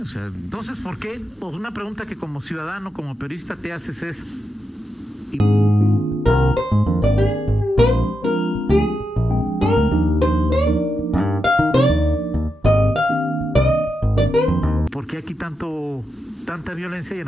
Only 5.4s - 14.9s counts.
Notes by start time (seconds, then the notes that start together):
Already playing: G#2 D#3 A#3 C4 D4 G#4
5.80 D#3 A#3 C4 D4 F4
6.11 muted fingered electric bass stroke
6.26 C2 A#4
6.56 C5, muted fingered electric bass stroke
6.71 G#2
6.86 F2 D#3 A#3 C4 D4 A#4
7.02 G#1 D5
7.18 G#4
7.48 G#1
7.63 G4
7.77 A#1 F3 G#3 C4 D4 G4 C5
8.23 F3 G#3 C4 D4 F4 A#4
8.55 muted fingered electric bass stroke
8.69 D2 G#4
9.00 muted fingered electric bass stroke
9.16 A#1
9.30 F3 G#3 C4 D4 G5
9.47 muted fingered electric bass stroke
9.61 G2 A#4
9.77 D2
9.91 D#2 F3 A#3 D4 D#4 G4
10.22 C5
10.52 D5
10.66 F3 A#3 D4 D#4 A#4
10.99 muted fingered electric bass stroke
11.13 G2
11.44 F5, muted fingered electric bass stroke
11.59 D#3
11.73 C3 F3 A#3 D4 D#4 A#4 D5
11.89 D#2
12.34 D#2
12.64 G#1 D3 D#3 A#3 C4 G4 D#5
12.96 F5
13.09 D#3 A#3 C4 D4 G4
13.41 muted fingered electric bass stroke
13.55 C2 D#5
13.87 muted fingered electric bass stroke
14.02 G#1
14.16 D#3 A#3 C4 D4 A#4 D5
14.34 C5
14.48 F2
14.63 D#2